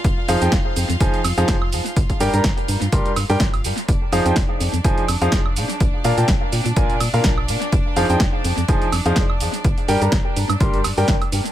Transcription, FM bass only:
X:1
M:4/4
L:1/16
Q:"Swing 16ths" 1/4=125
K:Fdor
V:1 name="FM bass" clef=bass
F,,, z F,, F,, F,,, z F,, F,, F,,, z F,, F,, F,,,2 F,, z | G,,, z G,, G,, G,,, z G,, G,, G,,, z G,, G,, G,,,2 G,, z | F,,, z F,, F,, F,,, z F,, F,, F,,, z F,, F,, F,,,2 B,, z | B,,, z B,, B,, B,,, z B,, B,, B,,, z B,, B,, B,,,2 B,, z |
F,,, z F,, F,, F,,, z F,, F,, F,,, z F,, F,, F,,,2 F,, z | G,,, z G,, G,, G,,, z G,, G,, G,,,2 G,, G,, G,,, z G,, z |]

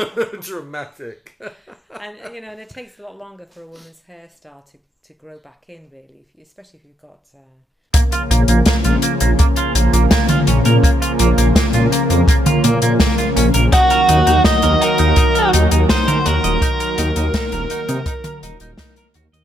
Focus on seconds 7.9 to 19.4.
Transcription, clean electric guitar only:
X:1
M:4/4
L:1/16
Q:1/4=83
K:Bbm
V:1 name="Clean electric guitar"
B, F B, B, B, F B, B, B, F B, B, B, F D B | B, F B, B, B, F B, B, B, F B, B, B, F D B | E B E E E B E E E B E E E B G e | E B E E E B E E E B E E E B G e |]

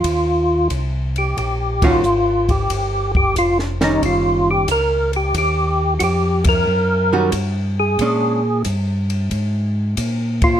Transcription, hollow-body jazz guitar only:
X:1
M:4/4
L:1/8
Q:"Swing" 1/4=91
K:Eb
V:1 name="Hollow-body jazz guitar"
z4 z [E,G,_D^F] z2 | z3 [E,G,_D]3 z2 | z4 z [E,G,_D^F] z2 | [A,^CD] z6 z |]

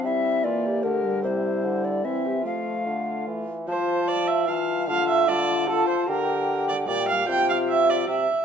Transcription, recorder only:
X:1
M:3/4
L:1/8
Q:1/4=149
K:F
V:1 name="Recorder"
e2 d2 B2 | c3 d e2 | f4 z2 | a4 a2 |
a2 a2 a2 | g4 g2 | g4 g z |]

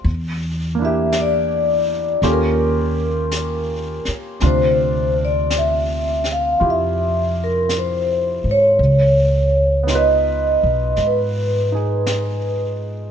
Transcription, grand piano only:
X:1
M:4/4
L:1/8
Q:"Swing" 1/4=55
K:Dm
V:1 name="Grand piano"
z [B,DEG]3 [B,_DFG]4 | [C,DF]4 [EFG]4 | z2 [_C_EF_c]3 [E_A]3 |]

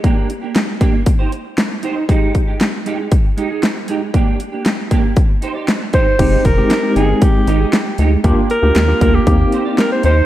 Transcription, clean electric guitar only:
X:1
M:4/4
L:1/16
Q:1/4=117
K:Eb
V:1 name="Clean electric guitar"
[B,DG]2 z [B,DG] z2 [B,DG]2 z [EGc]2 z3 [EGc]2 | [A,EG]2 z [A,EG] z2 [A,EG]2 z2 [A,EG] [A,EA] z2 [A,EG]2 | [B,DG]2 z [B,DG] z2 [B,DG]2 z2 [EGc] [EGd] z2 [EGc]2 | [A,EG]2 z [A,EG] z2 [A,EG]2 z2 [A,EG] [A,EA] z2 [A,EG]2 |
[B,DG]2 z [B,DG] z2 [B,DG]2 z2 [EGc] [EGd] z2 [EGc]2 |]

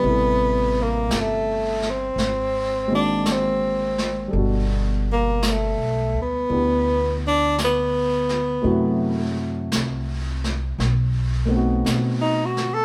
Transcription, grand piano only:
X:1
M:4/4
L:1/8
Q:"Swing" 1/4=56
K:G
V:1 name="Grand piano"
[C,G,EA]4 z [^D,^G,^A,^B,F]3 | [B,,G,DFA]4 [B,DEG]4 | [C,F,A,EF]4 z [A,B,C^DF]3 |]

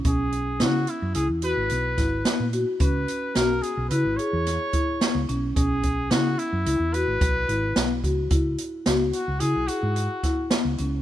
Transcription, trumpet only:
X:1
M:5/4
L:1/8
Q:1/4=109
K:C#dor
V:1 name="Trumpet"
G2 F E G B4 z | B2 A G B c4 z | G2 F E2 B4 z | z3 F G F3 z2 |]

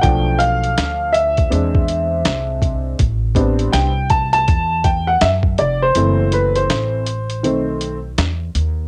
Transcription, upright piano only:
X:1
M:4/4
L:1/16
Q:"Swing 16ths" 1/4=81
K:Ador
V:1 name="Upright piano"
g2 =f4 e8- e2 | z4 g2 a a3 g f e2 d c- | c2 B c6 z6 z |]
V:2 name="Upright piano"
[=F,A,D]8 [^G,^B,D]8 | z2 [G,B,CD]2 z12 | [E,A,C]6 z2 [^D,A,C]2 z6 |]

